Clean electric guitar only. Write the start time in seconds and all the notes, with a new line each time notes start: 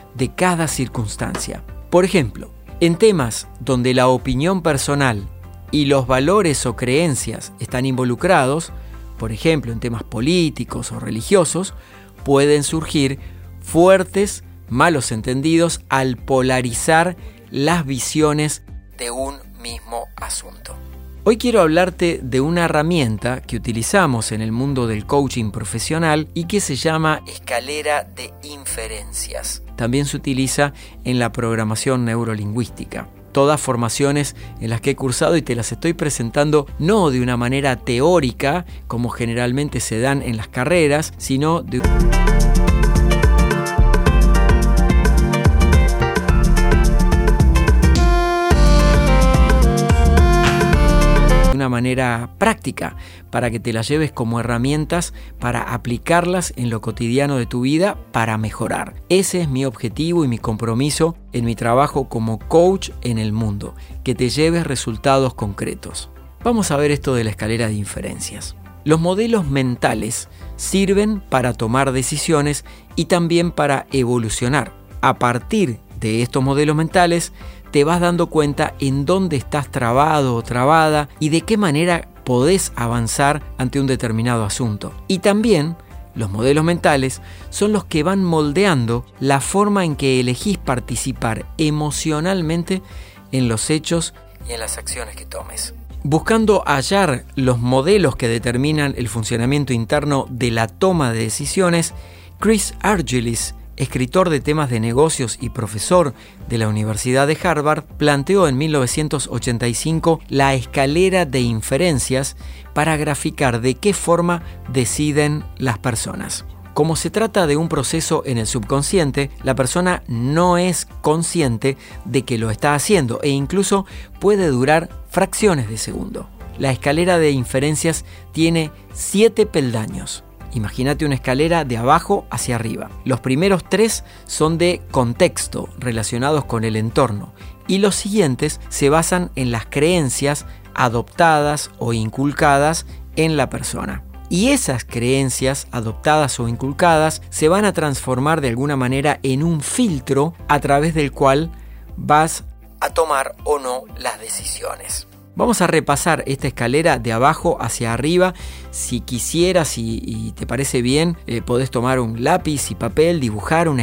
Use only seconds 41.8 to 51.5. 41.85 F4 A4
42.13 E4 G4
42.28 F4 A4
42.68 A4 C5
43.11 A#4 D5
43.39 A#4 D5
43.52 F4 A4
44.07 G4 C5
44.35 G4 A#4
44.50 G4 A#4
44.91 A4 C5
45.34 A#4 D5
45.62 A#4 D5
45.74 G4 C5
46.02 G4 A#4
46.29 F4 A4
46.57 F4 A4
46.73 E4 G4
47.13 F4 A4
47.56 A4 C5
47.84 G4 A#4
48.52 G4 A#4
48.79 A4 C5
48.95 A#4 D5
49.07 G4 A#4
49.35 E4 G4
49.90 G4 A#4
50.46 G4 A#4
50.74 F4 A4
51.01 A4 C5
51.17 A#4 D5
51.29 F4 A4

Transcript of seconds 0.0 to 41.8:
de cada circunstancia. Por ejemplo, en temas donde la opinión personal y los valores o creencias están involucrados, por ejemplo en temas políticos o religiosos, pueden surgir fuertes malos entendidos al polarizar las visiones de un mismo asunto. Hoy quiero hablarte de una herramienta que utilizamos en el mundo del coaching profesional y que se llama escalera de inferencias. También se utiliza en la programación neurolingüística todas formaciones en las que he cursado y te las estoy presentando no de una manera teórica como generalmente se dan en las carreras, sino de